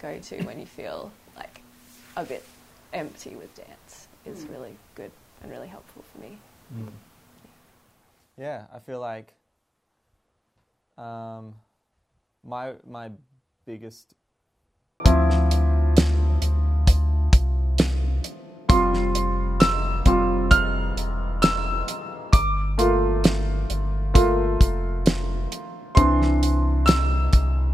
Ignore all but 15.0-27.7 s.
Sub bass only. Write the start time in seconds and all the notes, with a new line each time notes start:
15.05 D2
16.42 D2
17.33 C2
18.70 F1
20.05 F1
20.96 E1
22.33 G1
23.70 G1
24.60 F1
25.97 C2
27.34 C2